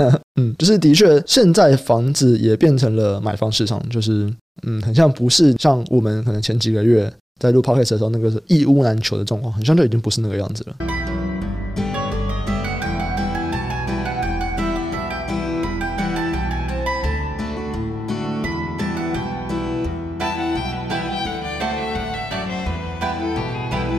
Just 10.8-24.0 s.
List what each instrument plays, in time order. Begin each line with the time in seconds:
Already playing: upright bass B1, steel-string acoustic guitar E2
10.88 mandolin B5
11.07 steel-string acoustic guitar F#2
11.42 upright bass G1, steel-string acoustic guitar G2
11.76 upright bass A1, steel-string acoustic guitar D3 G3 B3 G4
11.94 mandolin C#5
12.12 upright bass G1, steel-string acoustic guitar D3, mandolin D5
12.29 mandolin D#5
12.47 upright bass F#1, steel-string acoustic guitar D3 G3 B3 G4, mandolin E5
12.64 mandolin F#5
12.82 upright bass E1, steel-string acoustic guitar E2, mandolin G5
13.00 mandolin F#5
13.17 steel-string acoustic guitar E3 G3 B3 E4, mandolin G5
13.35 mandolin G#5
13.52 upright bass B1, steel-string acoustic guitar B2, mandolin A5
13.70 mandolin G#5
13.87 steel-string acoustic guitar E3 G3 B3 E4, mandolin G5
14.05 mandolin F#5
14.22 upright bass E1, steel-string acoustic guitar E2, mandolin G5
14.41 mandolin F#5
14.57 steel-string acoustic guitar E3 G3 B3 E4, mandolin E5
14.76 mandolin D5
14.92 upright bass B1, steel-string acoustic guitar B2, mandolin E5
15.10 mandolin G5
15.28 steel-string acoustic guitar E3 G3 B3 E4
15.63 upright bass E1, steel-string acoustic guitar E2, mandolin B5
15.81 mandolin G5
15.98 steel-string acoustic guitar E3 G3 B3 E4, mandolin F#5
16.16 mandolin A5
16.33 upright bass B1, steel-string acoustic guitar B2, mandolin G5
16.51 mandolin G#5
16.68 steel-string acoustic guitar C4, mandolin A5
16.86 mandolin B5
17.03 upright bass D2, steel-string acoustic guitar D3, mandolin A5
17.39 steel-string acoustic guitar D3 A3 D4 F#4
17.56 steel-string acoustic guitar D4 F#4
17.74 upright bass A1, steel-string acoustic guitar A2
18.08 steel-string acoustic guitar D3 A3 D4 F#4
18.44 upright bass E2, steel-string acoustic guitar E2, mandolin B5
18.78 steel-string acoustic guitar E3 G3 B3 E4, mandolin A5
18.97 mandolin F#5
19.14 upright bass B1, steel-string acoustic guitar B2, mandolin G5
19.49 steel-string acoustic guitar E3 G3 B3 E4
19.84 steel-string acoustic guitar E2, upright bass E2
20.20 steel-string acoustic guitar E3 G3 B3 E4, mandolin B3 E4 B4 G5, fiddle A5
20.39 fiddle F#5
20.55 upright bass B1, steel-string acoustic guitar B2, fiddle G5
20.74 fiddle B4
20.90 steel-string acoustic guitar E3 G3 B3 E4, mandolin B3 E4 B4 G5, fiddle E5
21.07 steel-string acoustic guitar B3 E4, fiddle G5
21.25 upright bass D2, steel-string acoustic guitar D3, fiddle F#5
21.43 fiddle D5
21.60 steel-string acoustic guitar D3 A3 D4 F#4, mandolin A3 F#4 D5 A5, fiddle C5
21.78 fiddle E5
21.95 upright bass A1, steel-string acoustic guitar G2, fiddle F#5
22.14 fiddle E5
22.31 steel-string acoustic guitar F#2, mandolin A3 F#4 D5 A5, fiddle D5
22.49 fiddle C5
22.66 upright bass E2, steel-string acoustic guitar E2, fiddle B4
23.01 steel-string acoustic guitar E3 G3 B3 E4, mandolin B3 E4 B4 G5
23.18 steel-string acoustic guitar B3 E4, fiddle A4
23.36 upright bass A1, steel-string acoustic guitar B2, fiddle G4
23.54 fiddle G#4
23.71 upright bass B1, steel-string acoustic guitar E3 G3 B3 E4, mandolin B3 E4 B4 G5, fiddle A4
23.89 steel-string acoustic guitar B3 E4, fiddle B4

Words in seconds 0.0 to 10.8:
嗯，就是的确，现在房子也变成了买方市场，就是嗯，很像不是像我们可能前几个月。在录 podcast 的时候，那个是一屋难求的状况，很像就已经不是那个样子了。